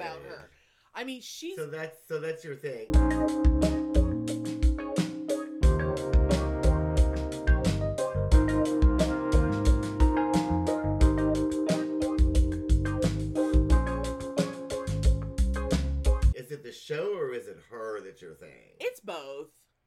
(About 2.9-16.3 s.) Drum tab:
HH |xxx-x-x-xxx-x-x-|x-x-x-x-x-x-x-x-|xxx-x-x-xxx-x-x-|xxxxx-xxxxxxxxox|
SD |----o----o--o---|----o----o--o---|----o--o-o--o---|----o-------o---|
BD |o--o--o---o-----|o--o--o-o--o----|o--o--o-o-o-----|o------oo-o----o|

HH |xxxxxxxxx-xxx-xx|
SD |----o--o----o---|
BD |o-------o-o---oo|